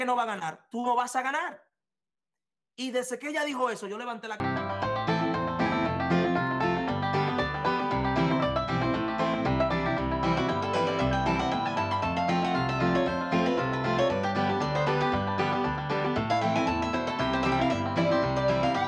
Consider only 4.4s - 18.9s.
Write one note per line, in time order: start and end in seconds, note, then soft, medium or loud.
4.40 4.69 G2 medium
4.40 4.55 C3 medium
4.40 5.22 C4 medium
4.40 4.79 G4 medium
4.56 4.81 G2 medium
4.56 4.82 E4 medium
4.69 4.81 G3 medium
4.82 5.21 A1 loud
4.82 5.31 A2 loud
4.82 5.08 C5 loud
4.96 5.31 G4 medium
5.07 5.21 E3 loud
5.07 5.21 A3 medium
5.07 5.22 C4 medium
5.07 5.20 E4 loud
5.07 5.34 A4 loud
5.21 5.57 C4 medium
5.21 5.33 C4 medium
5.21 5.32 E4 medium
5.33 5.55 A1 medium
5.33 5.83 E2 medium
5.33 5.66 C5 loud
5.47 5.82 A3 medium
5.59 5.81 G1 medium
5.59 5.84 E3 medium
5.59 5.84 A3 medium
5.59 5.84 C4 medium
5.59 5.84 E4 medium
5.59 5.85 G4 medium
5.66 5.72 G#4 medium
5.72 5.97 A4 medium
5.84 6.24 F1 medium
5.84 6.34 F2 medium
5.84 6.22 A3 medium
6.00 6.34 G4 medium
6.10 6.24 F3 medium
6.10 6.24 A3 loud
6.10 6.25 C4 loud
6.10 6.34 F4 medium
6.10 6.23 F4 loud
6.24 6.60 C4 medium
6.24 6.36 C4 medium
6.24 6.35 F4 medium
6.35 6.76 C2 medium
6.35 6.86 C3 medium
6.35 6.60 F4 medium
6.51 6.75 A3 medium
6.60 6.76 F3 medium
6.60 6.76 A3 medium
6.60 6.76 C4 medium
6.60 6.75 F4 medium
6.60 6.98 A4 loud
6.76 6.87 A3 medium
6.76 6.88 C4 medium
6.76 6.87 F4 medium
6.87 7.27 G1 medium
6.87 7.37 G2 loud
6.87 7.25 G3 medium
7.02 7.37 G4 medium
7.13 7.27 D3 medium
7.13 7.27 G3 loud
7.13 7.28 B3 loud
7.13 7.38 D4 medium
7.13 7.26 G4 loud
7.28 7.63 B3 medium
7.28 7.39 B3 medium
7.28 7.39 G4 medium
7.38 7.78 D2 medium
7.38 7.64 D3 medium
7.38 7.64 D5 loud
7.54 7.78 G3 medium
7.65 7.79 D3 medium
7.65 7.79 G3 medium
7.65 7.79 B3 loud
7.65 7.78 G4 medium
7.65 8.02 B4 loud
7.79 7.90 G3 medium
7.79 7.91 B3 medium
7.79 7.90 G4 medium
7.90 8.10 C2 loud
7.90 8.40 C3 loud
7.90 8.28 G3 medium
8.04 8.40 G4 medium
8.16 8.38 D2 medium
8.16 8.30 E3 loud
8.16 8.30 G3 loud
8.16 8.30 C4 loud
8.16 9.19 E4 medium
8.16 8.29 E4 loud
8.30 8.42 C4 soft
8.30 8.42 E4 medium
8.30 8.39 C5 medium
8.40 8.64 C2 medium
8.40 8.92 G2 medium
8.40 8.57 D5 loud
8.40 8.43 E5 medium
8.56 8.81 E5 loud
8.67 8.90 B1 medium
8.67 8.82 E3 loud
8.67 8.82 G3 medium
8.67 8.82 C4 medium
8.67 8.81 E4 loud
8.67 8.94 G4 medium
8.81 8.94 C4 medium
8.81 8.93 E4 medium
8.81 9.17 C5 loud
8.93 9.33 A1 loud
8.93 9.43 A2 loud
8.93 9.31 A3 medium
9.08 9.43 G4 medium
9.18 9.33 E3 medium
9.18 9.33 A3 loud
9.18 9.33 C4 loud
9.18 9.32 E4 loud
9.18 9.33 C5 medium
9.33 9.45 C4 medium
9.33 9.46 C4 medium
9.33 9.45 E4 medium
9.44 9.84 C2 loud
9.44 9.94 C3 loud
9.44 9.83 G3 medium
9.60 9.70 E5 loud
9.70 9.85 E3 loud
9.70 9.85 G3 medium
9.70 9.85 D4 medium
9.70 9.84 E4 medium
9.70 9.95 D5 loud
9.85 9.97 D4 medium
9.85 9.96 E4 medium
9.85 9.97 G4 medium
9.97 10.36 C2 medium
9.97 10.47 C3 medium
9.97 10.34 G3 medium
10.11 10.46 E4 medium
10.23 10.36 E3 loud
10.23 10.37 G3 loud
10.23 11.26 C4 medium
10.23 10.37 C4 loud
10.23 10.36 E4 loud
10.37 10.62 G3 medium
10.37 10.49 C4 medium
10.37 10.48 E4 medium
10.37 10.48 F#4 medium
10.48 10.88 G1 medium
10.48 10.98 G2 medium
10.48 10.74 E4 medium
10.48 10.62 G4 medium
10.62 10.87 G3 medium
10.62 10.73 A4 medium
10.73 10.99 E3 medium
10.73 10.99 G3 medium
10.73 11.00 C4 medium
10.73 11.12 E4 medium
10.73 11.00 E4 medium
10.73 10.88 B4 medium
10.87 10.99 G3 medium
10.87 10.99 D5 medium
10.99 11.40 C2 loud
10.99 11.49 C3 loud
10.99 11.37 G3 medium
10.99 11.13 E5 medium
11.13 11.25 G5 loud
11.26 11.39 E3 loud
11.26 11.40 G3 medium
11.26 12.28 C4 medium
11.26 11.40 C4 medium
11.26 11.38 E4 loud
11.26 11.39 A5 medium
11.39 11.64 G3 medium
11.39 11.52 C4 medium
11.39 11.51 E4 medium
11.39 11.51 F#5 medium
11.51 11.91 G1 medium
11.51 11.76 A2 medium
11.51 11.76 E4 medium
11.51 11.66 G5 medium
11.65 11.90 G3 medium
11.65 11.77 G#5 loud
11.77 12.02 G2 medium
11.77 12.03 E4 medium
11.77 11.91 A5 medium
11.91 12.02 G3 medium
11.91 12.02 B5 loud
12.02 12.52 F2 loud
12.02 12.43 F2 loud
12.02 12.40 A3 medium
12.02 12.17 A5 medium
12.17 12.28 F5 medium
12.28 12.53 F3 medium
12.28 12.53 A3 loud
12.28 12.66 C4 medium
12.28 12.54 C4 loud
12.28 12.54 F4 loud
12.28 12.43 G5 loud
12.43 12.68 A3 medium
12.43 12.55 F#5 loud
12.54 12.94 C2 medium
12.54 13.04 C3 medium
12.54 12.79 F4 medium
12.54 12.68 F5 medium
12.69 12.94 A3 medium
12.69 12.81 E5 medium
12.80 12.94 F3 medium
12.80 12.94 A3 medium
12.80 12.94 C4 medium
12.80 13.18 F4 medium
12.80 12.93 F4 medium
12.80 12.95 D5 medium
12.94 13.05 A3 medium
12.94 13.06 C4 medium
12.94 13.06 F4 medium
12.94 13.07 C#5 loud
13.06 13.46 F2 loud
13.06 13.55 F2 medium
13.06 13.44 A3 medium
13.06 13.46 C5 medium
13.21 13.56 F4 medium
13.31 13.45 F3 medium
13.31 13.46 A3 medium
13.31 13.46 C4 loud
13.31 13.70 C4 medium
13.31 13.46 F4 loud
13.46 13.71 A3 medium
13.46 13.58 C4 medium
13.46 13.58 F4 medium
13.46 13.57 B4 loud
13.57 13.97 C2 medium
13.57 14.07 C3 medium
13.57 13.83 F4 medium
13.57 13.72 A4 medium
13.72 13.97 A3 medium
13.72 13.85 B4 medium
13.84 13.98 F3 medium
13.84 13.98 A3 medium
13.84 13.98 C4 loud
13.84 14.09 F4 medium
13.84 13.96 F4 loud
13.84 13.98 C5 medium
13.97 14.10 A3 medium
13.97 14.10 C4 medium
13.97 14.09 F4 medium
13.97 14.09 C#5 loud
14.09 14.49 G2 loud
14.09 14.59 G2 loud
14.09 14.47 D4 medium
14.09 14.24 B4 medium
14.23 14.30 G4 loud
14.23 14.59 G4 medium
14.35 14.49 D3 medium
14.35 14.60 G3 medium
14.35 14.49 G3 loud
14.35 14.49 B3 loud
14.35 14.48 G4 loud
14.49 14.61 B3 soft
14.49 14.84 D4 medium
14.49 14.61 G4 medium
14.60 15.01 D2 medium
14.60 14.85 D3 medium
14.60 14.98 G3 medium
14.60 14.75 D5 loud
14.75 15.10 B3 medium
14.75 14.86 C5 medium
14.86 15.00 D3 medium
14.86 15.01 G3 medium
14.86 15.01 B3 loud
14.86 15.24 D4 medium
14.86 15.00 G4 loud
14.86 14.99 B4 medium
15.01 15.13 B3 medium
15.01 15.12 G4 medium
15.01 15.36 G4 medium
15.01 15.60 B4 loud
15.12 15.62 G2 loud
15.12 15.52 G2 medium
15.12 15.50 G3 medium
15.27 15.62 D4 medium
15.38 15.52 D3 loud
15.38 15.52 G3 loud
15.38 15.76 B3 medium
15.38 15.52 B3 loud
15.38 15.51 G4 loud
15.52 15.77 G3 medium
15.52 15.64 B3 medium
15.52 15.64 G4 medium
15.64 16.04 D2 medium
15.64 15.88 D3 medium
15.64 15.88 D4 medium
15.78 16.03 G3 medium
15.89 16.04 D3 loud
15.89 16.04 G3 medium
15.89 16.04 B3 loud
15.89 16.16 D4 medium
15.89 16.03 G4 loud
16.04 16.16 G3 medium
16.04 16.16 B3 medium
16.04 16.15 G4 medium
16.16 16.65 A2 loud
16.16 16.56 A2 loud
16.16 16.53 A3 medium
16.30 16.68 E4 medium
16.30 16.41 F5 loud
16.41 16.56 E3 medium
16.41 16.56 A3 loud
16.41 17.82 C4 medium
16.41 16.56 C4 loud
16.41 16.54 E4 loud
16.41 16.55 G5 medium
16.56 16.81 A3 medium
16.56 16.68 C4 medium
16.56 16.67 E4 medium
16.56 16.66 G#5 loud
16.67 17.07 E2 medium
16.67 16.92 A2 medium
16.67 16.93 E4 medium
16.67 16.81 A5 loud
16.82 17.07 A3 medium
16.82 16.93 E5 loud
16.93 17.18 B2 medium
16.93 17.19 E4 medium
16.93 17.08 C5 medium
17.07 17.19 A3 medium
17.07 17.19 A4 loud
17.19 17.59 C2 loud
17.19 17.68 C3 loud
17.19 17.57 E4 medium
17.19 17.33 G4 medium
17.33 17.69 G4 medium
17.33 17.45 C5 medium
17.43 17.59 E3 medium
17.43 17.69 G3 medium
17.43 17.59 G3 loud
17.43 17.59 C4 loud
17.43 17.57 E4 loud
17.43 17.51 E5 loud
17.52 17.61 G5 loud
17.59 17.71 C4 medium
17.59 17.70 E4 medium
17.59 17.95 E4 medium
17.59 17.70 F5 loud
17.70 18.11 G1 medium
17.70 18.20 G2 medium
17.70 18.08 G3 medium
17.70 17.79 E5 loud
17.86 18.21 C4 medium
17.96 18.10 E3 medium
17.96 18.10 G3 loud
17.96 18.10 C4 medium
17.96 18.09 E4 loud
17.96 18.23 E4 medium
17.96 18.11 D5 loud
18.10 18.22 C4 medium
18.10 18.22 E4 medium
18.10 18.23 G4 medium
18.10 18.38 C5 loud
18.22 18.62 C2 medium
18.22 18.72 C3 medium
18.22 18.60 G3 medium
18.36 18.72 G4 medium
18.36 18.48 D5 loud
18.48 18.62 E3 medium
18.48 18.63 G3 medium
18.48 18.62 C4 loud
18.48 18.86 E4 medium
18.48 18.61 E4 loud
18.48 18.63 E5 loud
18.62 18.88 G3 medium
18.62 18.74 C4 medium
18.62 18.74 E4 medium
18.62 18.74 F5 loud
18.74 18.88 G1 medium
18.74 18.88 G2 medium
18.74 18.88 G4 medium
18.74 18.88 G5 loud